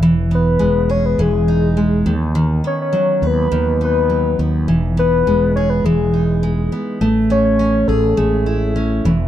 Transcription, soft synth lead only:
\new Staff \with { instrumentName = "Soft synth lead" } { \time 4/4 \key e \major \tempo 4 = 103 r8 b'4 cis''16 b'16 gis'4. r8 | r8 cis''16 cis''8. b'4 b'4 r8 | r8 b'4 cis''16 b'16 gis'4. r8 | r8 cis''16 cis''8. a'8 gis'4 r4 | }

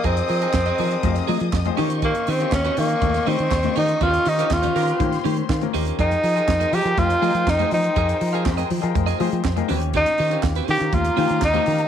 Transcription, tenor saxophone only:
\new Staff \with { instrumentName = "Tenor saxophone" } { \time 4/4 \key f \minor \tempo 4 = 121 c'2. r4 | bes8 c'8 des'8 bes4 c'4 ees'8 | f'8 ees'8 f'4. r4. | ees'4. g'8 f'4 ees'8 ees'8~ |
ees'4 r2. | ees'4 r8 g'8 f'4 ees'4 | }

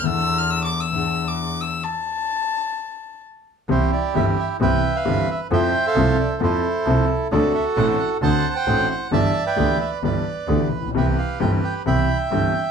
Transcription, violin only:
\new Staff \with { instrumentName = "Violin" } { \time 4/4 \key e \phrygian \tempo 4 = 132 e'''8. f'''16 \tuplet 3/2 { e'''8 d'''8 e'''8~ } e'''8. d'''8. e'''8 | a''2. r4 | \key c \major r1 | r1 |
r1 | r1 | r1 | }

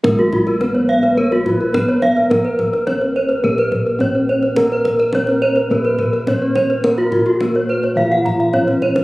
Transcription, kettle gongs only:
<<
  \new Staff \with { instrumentName = "Kettle gongs" } { \time 4/4 \tempo 4 = 106 bes'2. r4 | bes'2. r4 | bes'2. r4 | bes'2. r4 | }
  \new Staff \with { instrumentName = "Kettle gongs" } { \time 4/4 << { r4 ces'8 r4. ces'8 r8 | r4 ces'8 r4. ces'8 r8 | r4 ces'8 r4. ces'8 r8 | r4 ces'8 r4. ces'8 r8 | } \\ { bes,,1~ | bes,,2 bes,2~ | bes,4 r4 bes,2~ | bes,4 r4 bes,2 | } >> }
>>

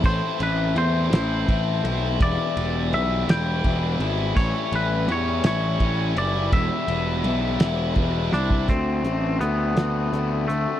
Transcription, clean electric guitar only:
\new Staff \with { instrumentName = "Clean electric guitar" } { \time 6/8 \key e \minor \tempo 4. = 56 c''8 b'8 c''2 | d''4 e''8 g''4 r8 | cis''8 b'8 cis''8 cis''4 d''8 | e''2 r8 d'8 |
c'4 b4. a8 | }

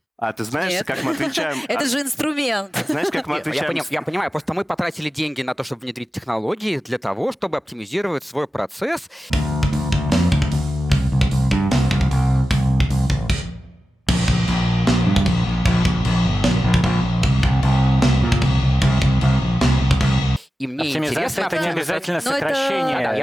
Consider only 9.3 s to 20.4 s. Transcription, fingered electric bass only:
\new Staff \with { instrumentName = "Fingered electric bass" } { \clef bass \time 4/4 \key c \mixolydian \tempo 4 = 152 d,4 d,8 d,8 f,8 d,8 d,4 | c,8 c,8 c,8 g,8 c,8 c,8 c,4 | c,4 c,8 a,,8 r2 | bes,,8 bes,,8 bes,,4 bes,,8 g,8 bes,,8 bes,,8 |
bes,,8 bes,,8 bes,,8 g,,8 bes,,8 bes,,8 bes,,8 bes,,8 | c,8 c,8 c,4 c,8 bes,8 c,8 c,8 | c,8 c,8 c,8 bes,,8 c,8 c,8 c,8 c,8 | }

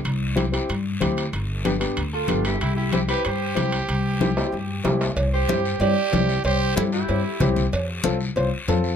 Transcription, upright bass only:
\new Staff \with { instrumentName = "Upright bass" } { \clef bass \time 4/4 \key c \major \tempo 4 = 188 c,2 g,4 d,4 | g,,2 d,4 g,,4 | c,2 g,4 c,4 | c,2 g,4 c,4 |
c,4 g,4 g,8 r8 c,4 | c,4 g,4 g,8 r8 c,4 | f,4 c,4 c,8 r8 f,4 | }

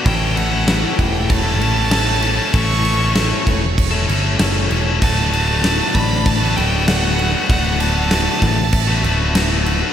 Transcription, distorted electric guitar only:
\new Staff \with { instrumentName = "Distorted electric guitar" } { \time 4/4 \key d \major \tempo 4 = 97 <a, e a cis' e' a'>8 <a cis' e' a'>16 <a cis' e' a'>16 <a, e a cis' e' a'>16 <a cis' e' a'>8. r16 <a cis' e' a'>16 <a cis' e' a'>8 <a, e a cis' e' a'>16 <a cis' e' a'>16 <a cis' e' a'>16 <a cis' e' a'>16 | <a, e a cis' e' a'>8 <a cis' e' a'>16 <a cis' e' a'>16 <a, e a cis' e' a'>16 <a cis' e' a'>8. r16 <a cis' e' a'>16 <a cis' e' a'>8 <a, e a cis' e' a'>16 <a cis' e' a'>16 <a cis' e' a'>16 <a cis' e' a'>16 | <d, a, d a b fis'>8 <d a b fis'>16 <d a b fis'>16 <d, a, d a b fis'>16 <d a b fis'>8. r16 <d a b fis'>16 <d a b fis'>8 <d, a, d a b fis'>16 <d a b fis'>16 <d a b fis'>16 <d a b fis'>16 | <d, a, d a b fis'>8 <d a b fis'>16 <d a b fis'>16 <d, a, d a b fis'>16 <d a b fis'>8. r16 <d a b fis'>16 <d a b fis'>8 <d, a, d a b fis'>16 <d a b fis'>16 <d a b fis'>16 <d a b fis'>16 | }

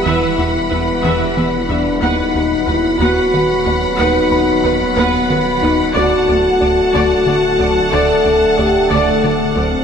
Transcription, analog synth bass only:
\new Staff \with { instrumentName = "Analog synth bass" } { \clef bass \time 6/8 \key b \phrygian \tempo 4. = 61 e,8 e,8 e,8 e,8 e8 e,8 | dis,8 dis,8 dis,8 dis,8 dis8 dis,8 | dis,8 dis,8 dis,8 dis,8 dis8 dis,8 | d,8 d,8 d,8 d,8 d8 d,8 |
d,8 d,8 d,8 d,8 d8 d,8 | }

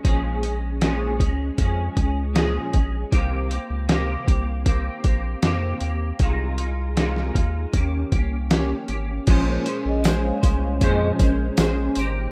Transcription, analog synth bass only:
\new Staff \with { instrumentName = "Analog synth bass" } { \clef bass \time 4/4 \key bes \dorian \tempo 4 = 78 bes,,4. des,8 f,8 des,4 bes,,8 | c,8. des,8. c,4 bes,,8 f,8 ees,8 | c,4. ees,8 ees,8 c,4 aes,,8 | bes,,8 r16 bes,,8. c,8 f,8 bes,,8 bes,,8 aes,,8 | }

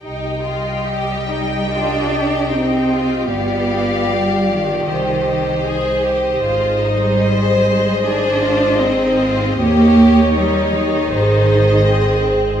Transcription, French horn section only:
\new Staff \with { instrumentName = "French horn section" } { \time 4/4 \key c \minor \tempo 4 = 77 <g' ees''>1 | <f' d''>2 <ees' c''>2~ | <ees' c''>1 | <g' des''>2 <aes' c''>2 | }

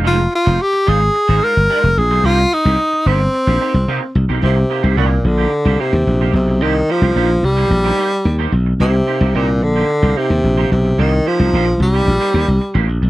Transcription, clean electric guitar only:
\new Staff \with { instrumentName = "Clean electric guitar" } { \time 4/4 \key c \minor \tempo 4 = 110 <aes ees' f' c''>16 r8 <aes ees' f' c''>16 r8 <aes ees' f' c''>16 r8 <aes ees' f' c''>16 <aes ees' f' c''>16 r16 <aes ees' f' c''>16 r8 <aes ees' f' c''>16 | <bes ees' g' c''>16 r8 <bes ees' g' c''>16 r8 <bes ees' g' c''>16 r8 <bes ees' g' c''>16 <bes ees' g' c''>16 r16 <bes ees' g' c''>16 r8 <bes ees' g' c''>16 | <bes ees' g' c''>16 r16 <bes ees' g' c''>16 <bes ees' g' c''>16 <bes ees' g' c''>16 r8 <bes ees' g' c''>16 r16 <bes ees' g' c''>16 <bes ees' g' c''>16 r8 <bes ees' g' c''>16 r8 | <bes ees' g' c''>16 r16 <bes ees' g' c''>16 <bes ees' g' c''>16 <bes ees' g' c''>16 r8 <bes ees' g' c''>16 r16 <bes ees' g' c''>16 <bes ees' g' c''>16 r8 <bes ees' g' c''>16 r8 |
<bes ees' g' c''>16 r16 <bes ees' g' c''>16 <bes ees' g' c''>16 <bes ees' g' c''>16 r8 <bes ees' g' c''>16 r16 <bes ees' g' c''>16 <bes ees' g' c''>16 r8 <bes ees' g' c''>16 r8 | <bes ees' g' c''>16 r16 <bes ees' g' c''>16 <bes ees' g' c''>16 <bes ees' g' c''>16 r8 <bes ees' g' c''>16 r16 <bes ees' g' c''>16 <bes ees' g' c''>16 r8 <bes ees' g' c''>16 r8 | }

